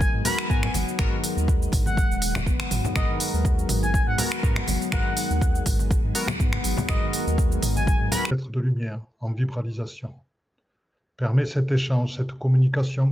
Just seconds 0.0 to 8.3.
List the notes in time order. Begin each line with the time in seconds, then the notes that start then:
Already playing: F#3 G#3 B3 D#4 F#4 A#4
0.01 G#5, kick, cabasa
0.14 G#2
0.25 B3 F#4 A#4 B5, open hi-hat, low conga, cabasa
0.38 finger snap, cabasa
0.50 G#2 B3 F#4 A#4 G#5, kick, cabasa
0.63 G#5, finger snap, low conga
0.74 G#1 F#3, open hi-hat, high conga, cabasa
0.88 cabasa
0.99 G#1 B3 F#4 A#4, finger snap, kick, mid tom, cabasa
1.12 D#3
1.24 open hi-hat, cabasa
1.36 D#2, cabasa
1.48 G#3, kick, cabasa
1.61 F#3, cabasa
1.72 G#1, kick, mid tom, open hi-hat, low conga, cabasa
1.86 F#5, high conga, cabasa
1.97 kick, cabasa
2.10 D#1, cabasa
2.22 open hi-hat, cabasa
2.35 finger snap, high conga, low conga, cabasa
2.46 G#1 B3, kick, cabasa
2.60 finger snap, high conga, cabasa
2.71 G#1 F#3, mid tom, open hi-hat, cabasa
2.84 high conga, low conga, cabasa
2.96 G#1 G#3 B3 F#4 G#4 A#4 D#5, finger snap, kick, mid tom, cabasa
3.09 D#3
3.20 open hi-hat, cabasa
3.33 D#2, cabasa
3.45 G#3, kick, cabasa
3.58 F#3, cabasa
3.69 G#1 G#3, mid tom, open hi-hat, cabasa
3.83 G#5, high conga, cabasa
3.94 G#5, kick, cabasa
4.07 G#2 F#5
4.18 B3 F#4 A#4, open hi-hat, low conga, cabasa
4.32 finger snap, cabasa
4.43 G#2 B3 F#4 A#4, kick, cabasa
4.56 finger snap, low conga
4.67 G#1 F#3, open hi-hat, high conga, cabasa
4.82 cabasa
4.92 G#1 G#3 B3 F#4 A#4 F#5, finger snap, kick, mid tom, cabasa
5.06 D#3
5.17 open hi-hat, cabasa
5.30 D#2, cabasa
5.41 G#3, kick, cabasa
5.55 F#3, cabasa
5.66 G#1 G#3, kick, mid tom, open hi-hat, cabasa
5.79 high conga, cabasa
5.91 kick, cabasa
6.04 G#2
6.15 B3 F#4 A#4, open hi-hat, cabasa
6.28 finger snap, high conga, low conga, cabasa
6.40 G#2 B3, kick, cabasa
6.53 finger snap, high conga
6.64 G#1 F#3, open hi-hat, cabasa
6.77 high conga, low conga, cabasa
6.89 G#1 G#3 B3 F#4 A#4 D#5, finger snap, kick, mid tom, cabasa
7.02 D#3
7.13 open hi-hat, cabasa
7.27 D#2, cabasa
7.38 G#3, kick, cabasa
7.51 F#3, cabasa
7.62 G#1 G#3, mid tom, open hi-hat, cabasa
7.76 G#5, high conga, cabasa
7.87 G#5, kick, cabasa
8.00 G#2
8.12 B3 F#4 A#4 B5, open hi-hat, low conga, cabasa
8.25 finger snap, cabasa